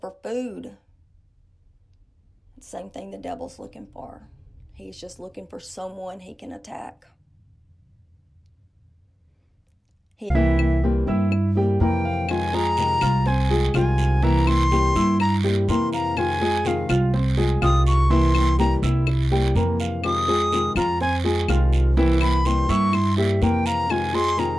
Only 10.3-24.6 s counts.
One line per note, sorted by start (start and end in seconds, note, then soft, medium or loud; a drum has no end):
10.30 11.01 C2 medium
10.35 10.58 C3 medium
10.35 10.74 E3 medium
10.35 10.58 E3 medium
10.35 10.59 A#3 medium
10.35 10.58 C4 medium
10.35 10.75 E4 medium
10.35 10.58 E4 medium
10.35 10.84 E5 medium
10.35 10.75 E5 medium
10.59 10.83 A#3 soft
10.59 10.83 C4 soft
10.59 10.82 E4 soft
10.59 claves medium
10.83 11.06 C3 medium
10.83 11.07 E3 medium
10.83 11.03 G3 medium
10.83 11.07 A#3 medium
10.83 11.07 C4 medium
10.83 11.05 E4 medium
10.83 11.04 G4 medium
10.83 11.04 G5 medium
11.07 11.76 G2 medium
11.07 11.30 A#3 soft
11.07 11.30 C4 soft
11.07 11.30 E4 medium
11.07 11.48 E4 medium
11.07 11.48 E5 medium
11.07 11.48 E6 medium
11.31 muted nylon-string guitar stroke medium
11.31 claves medium
11.55 11.76 G3 medium
11.55 11.80 A#3 soft
11.55 11.80 C4 soft
11.55 11.79 E4 medium
11.55 11.77 G4 medium
11.55 11.77 G5 medium
11.79 12.95 F2 medium
11.79 12.28 C3 medium
11.79 12.28 E3 medium
11.79 12.00 A#3 medium
11.79 12.28 A#3 medium
11.79 12.28 C4 medium
11.79 12.29 E4 medium
11.79 12.01 A#4 medium
11.79 12.32 G5 medium
11.79 12.01 A#5 medium
12.05 12.45 F5 medium
12.29 12.52 C3 medium
12.29 12.53 D#3 medium
12.29 12.53 G#3 medium
12.29 12.53 C4 medium
12.29 12.52 F4 medium
12.29 12.56 G#5 medium
12.29 long guiro medium
12.29 claves medium
12.53 12.93 G#3 medium
12.53 12.78 G#3 soft
12.53 12.77 C4 soft
12.53 12.77 F4 medium
12.53 12.93 G#4 medium
12.53 12.94 G#5 medium
12.53 13.29 A#5 loud
12.77 13.01 C3 medium
12.77 13.01 D#3 medium
12.77 13.01 G#3 medium
12.77 13.02 C4 medium
12.77 13.01 F4 medium
12.77 short guiro medium
13.01 13.70 C2 loud
13.01 13.26 G#3 soft
13.01 13.26 C4 soft
13.01 13.22 F4 medium
13.01 13.25 F4 soft
13.01 13.22 F5 medium
13.01 13.22 F6 medium
13.01 short guiro medium
13.01 claves medium
13.26 13.46 C4 medium
13.26 13.46 C5 medium
13.26 13.51 G#5 medium
13.26 13.46 C6 medium
13.26 muted nylon-string guitar stroke medium
13.26 long guiro medium
13.50 13.70 G#3 medium
13.50 13.74 G#3 soft
13.50 13.74 C4 soft
13.50 13.73 F4 medium
13.50 13.70 G#4 medium
13.50 13.71 G#5 medium
13.74 14.89 C2 loud
13.74 14.22 C3 medium
13.74 14.22 D#3 medium
13.74 14.23 G#3 medium
13.74 14.23 C4 medium
13.74 14.14 F4 medium
13.74 14.23 F4 medium
13.74 14.14 F5 medium
13.74 14.25 G#5 medium
13.74 14.15 F6 medium
13.74 short guiro medium
13.74 claves medium
13.98 short guiro medium
14.23 14.46 C3 medium
14.23 14.63 E3 medium
14.23 14.47 E3 medium
14.23 14.47 A#3 medium
14.23 14.47 C4 medium
14.23 14.63 E4 medium
14.23 14.46 E4 medium
14.23 14.63 E5 medium
14.23 14.49 A#5 loud
14.23 long guiro medium
14.47 14.71 A#3 soft
14.47 14.71 C4 soft
14.47 14.70 E4 soft
14.47 15.20 C6 loud
14.47 claves medium
14.71 14.95 C3 medium
14.71 14.95 E3 medium
14.71 14.92 G3 medium
14.71 14.95 A#3 medium
14.71 14.96 C4 medium
14.71 14.94 E4 medium
14.71 14.92 G4 medium
14.71 14.92 G5 medium
14.71 short guiro medium
14.95 15.64 G2 medium
14.95 15.19 A#3 soft
14.95 15.19 C4 soft
14.95 15.19 E4 soft
14.95 15.35 E4 medium
14.95 15.36 E5 medium
14.95 15.36 E6 medium
14.95 short guiro medium
15.20 15.35 A#5 medium
15.20 muted nylon-string guitar stroke medium
15.20 long guiro medium
15.20 claves medium
15.44 15.64 G3 medium
15.44 15.68 A#3 soft
15.44 15.68 C4 soft
15.44 15.67 E4 medium
15.44 15.64 G4 medium
15.44 15.64 G5 medium
15.68 16.83 F2 medium
15.68 16.15 C3 medium
15.68 16.16 E3 medium
15.68 15.88 A#3 medium
15.68 16.16 A#3 medium
15.68 16.16 C4 medium
15.68 16.17 E4 medium
15.68 15.89 A#4 medium
15.68 15.89 A#5 medium
15.68 15.92 C6 medium
15.68 short guiro medium
15.93 16.33 F5 medium
15.93 16.19 A#5 medium
15.93 short guiro medium
16.16 16.40 C3 medium
16.16 16.40 D#3 medium
16.16 16.41 G#3 medium
16.16 16.41 C4 medium
16.16 16.40 F4 medium
16.16 16.69 G#5 medium
16.16 long guiro medium
16.16 claves medium
16.41 16.81 G#3 medium
16.41 16.64 G#3 soft
16.41 16.65 C4 soft
16.41 16.64 F4 medium
16.41 16.81 G#4 medium
16.41 16.81 G#5 medium
16.64 16.88 C3 medium
16.64 16.89 D#3 medium
16.64 16.89 G#3 medium
16.64 16.89 C4 medium
16.64 16.88 F4 medium
16.64 16.90 F5 medium
16.64 short guiro medium
16.89 17.58 C2 medium
16.89 17.12 G#3 soft
16.89 17.13 C4 soft
16.89 17.13 F4 soft
16.89 17.09 F4 medium
16.89 17.09 F5 medium
16.89 17.10 F6 medium
16.89 short guiro medium
16.89 claves medium
17.13 17.33 C4 medium
17.13 17.34 C5 medium
17.13 17.34 C6 medium
17.13 muted nylon-string guitar stroke medium
17.13 long guiro medium
17.37 17.57 G#3 medium
17.37 17.62 G#3 soft
17.37 17.62 C4 soft
17.37 17.61 F4 medium
17.37 17.58 G#4 medium
17.37 17.58 G#5 medium
17.61 18.76 C2 medium
17.61 18.09 C3 medium
17.61 18.10 D#3 medium
17.61 18.10 G#3 medium
17.61 18.10 C4 medium
17.61 18.01 F4 medium
17.61 18.10 F4 medium
17.61 18.02 F5 medium
17.61 17.85 D#6 loud
17.61 18.02 F6 medium
17.61 short guiro medium
17.61 claves medium
17.87 18.12 C#6 loud
17.87 short guiro medium
18.10 18.34 C3 medium
18.10 18.50 E3 medium
18.10 18.34 E3 medium
18.10 18.34 A#3 medium
18.10 18.34 C4 medium
18.10 18.50 E4 medium
18.10 18.34 E4 medium
18.10 18.50 E5 medium
18.10 18.59 C6 loud
18.10 long guiro medium
18.35 18.58 A#3 soft
18.35 18.59 C4 soft
18.35 18.58 E4 medium
18.35 claves medium
18.58 18.82 C3 medium
18.58 18.82 E3 medium
18.58 18.78 G3 medium
18.58 18.82 A#3 medium
18.58 18.83 C4 medium
18.58 18.81 E4 medium
18.58 18.79 G4 medium
18.58 18.79 G5 medium
18.58 18.74 A#5 loud
18.58 short guiro medium
18.82 19.51 C2 medium
18.82 19.06 A#3 soft
18.82 19.07 C4 soft
18.82 19.06 E4 soft
18.82 19.22 E4 medium
18.82 19.23 E5 medium
18.82 19.23 E6 medium
18.82 short guiro medium
19.07 muted nylon-string guitar stroke medium
19.07 long guiro medium
19.07 claves medium
19.31 19.51 G3 medium
19.31 19.55 A#3 soft
19.31 19.55 C4 soft
19.31 19.54 E4 medium
19.31 19.51 G4 medium
19.31 19.52 G5 medium
19.55 20.69 F2 medium
19.55 20.02 C3 medium
19.55 20.03 E3 medium
19.55 19.75 A#3 medium
19.55 20.03 A#3 medium
19.55 20.04 C4 medium
19.55 20.04 E4 medium
19.55 19.75 A#4 medium
19.55 19.76 A#5 medium
19.55 short guiro medium
19.80 20.20 F5 medium
19.80 short guiro medium
20.03 20.27 C3 medium
20.03 20.27 D#3 medium
20.03 20.27 G#3 medium
20.03 20.27 C4 medium
20.03 20.26 F4 medium
20.03 20.73 D#6 medium
20.03 long guiro medium
20.03 claves medium
20.28 20.68 G#3 medium
20.28 20.52 G#3 soft
20.28 20.51 C4 soft
20.28 20.51 F4 soft
20.28 20.68 G#4 medium
20.28 20.68 G#5 medium
20.52 20.75 C3 medium
20.52 20.75 D#3 medium
20.52 20.76 G#3 medium
20.52 20.76 C4 medium
20.52 20.75 F4 medium
20.52 short guiro medium
20.75 21.44 F2 medium
20.75 21.01 G#3 soft
20.75 21.00 C4 soft
20.75 20.99 F4 soft
20.75 20.96 F4 medium
20.75 20.96 F5 medium
20.75 20.99 A#5 medium
20.75 20.96 F6 medium
20.75 short guiro medium
20.75 claves medium
21.01 21.20 C4 medium
21.01 21.21 C5 medium
21.01 21.16 G#5 medium
21.01 21.21 C6 medium
21.01 muted nylon-string guitar stroke medium
21.01 long guiro medium
21.24 21.44 G#3 medium
21.24 21.48 G#3 soft
21.24 21.48 C4 medium
21.24 21.47 F4 soft
21.24 21.45 G#4 medium
21.24 21.45 G#5 medium
21.48 22.63 C2 medium
21.48 21.95 C3 medium
21.48 21.96 D#3 medium
21.48 21.96 G#3 medium
21.48 21.97 C4 medium
21.48 21.88 F4 medium
21.48 21.97 F4 medium
21.48 21.89 F5 medium
21.48 21.89 F6 medium
21.48 short guiro medium
21.48 claves medium
21.73 short guiro medium
21.96 22.20 C3 medium
21.96 22.37 E3 medium
21.96 22.20 E3 medium
21.96 22.20 A#3 medium
21.96 22.20 C4 medium
21.96 22.37 E4 medium
21.96 22.19 E4 medium
21.96 22.37 E5 medium
21.96 long guiro medium
22.20 22.45 A#3 soft
22.20 22.44 C4 soft
22.20 22.44 E4 medium
22.20 22.48 B5 loud
22.20 claves medium
22.45 22.68 C3 medium
22.45 22.68 E3 medium
22.45 22.65 G3 medium
22.45 22.69 A#3 medium
22.45 22.69 C4 medium
22.45 22.68 E4 medium
22.45 22.65 G4 medium
22.45 22.66 G5 medium
22.45 22.72 C6 medium
22.45 short guiro medium
22.69 23.37 G2 loud
22.69 22.93 A#3 soft
22.69 22.93 C4 soft
22.69 22.92 E4 soft
22.69 23.09 E4 medium
22.69 23.09 E5 medium
22.69 22.96 C#6 loud
22.69 23.09 E6 medium
22.69 short guiro medium
22.93 23.18 C6 medium
22.93 muted nylon-string guitar stroke medium
22.93 long guiro medium
22.93 claves medium
23.17 23.37 G3 medium
23.17 23.41 A#3 soft
23.17 23.41 C4 soft
23.17 23.40 E4 medium
23.17 23.38 G4 medium
23.17 23.44 E5 soft
23.17 23.38 G5 medium
23.41 24.56 F2 medium
23.41 23.88 C3 medium
23.41 23.89 E3 medium
23.41 23.89 A#3 medium
23.41 23.62 A#3 medium
23.41 23.89 C4 medium
23.41 23.90 E4 medium
23.41 23.62 A#4 medium
23.41 23.67 G5 medium
23.41 23.62 A#5 medium
23.41 short guiro medium
23.66 24.06 F5 medium
23.66 23.92 A#5 loud
23.66 short guiro medium
23.89 24.13 C3 medium
23.89 24.13 D#3 medium
23.89 24.13 G#3 medium
23.89 24.13 C4 medium
23.89 24.12 F4 medium
23.89 24.16 G#5 medium
23.89 long guiro medium
23.89 claves medium
24.13 24.54 G#3 medium
24.13 24.37 G#3 soft
24.13 24.37 C4 soft
24.13 24.37 F4 soft
24.13 24.54 G#4 medium
24.13 24.54 G#5 medium
24.13 24.41 C6 loud
24.37 24.59 C3 medium
24.37 24.59 D#3 medium
24.37 24.59 G#3 medium
24.37 24.59 C4 medium
24.37 24.59 F4 medium
24.37 24.59 A#5 medium
24.37 short guiro medium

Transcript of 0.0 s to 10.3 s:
for food. Same thing the devil's looking for. He's just looking for someone he can attack. He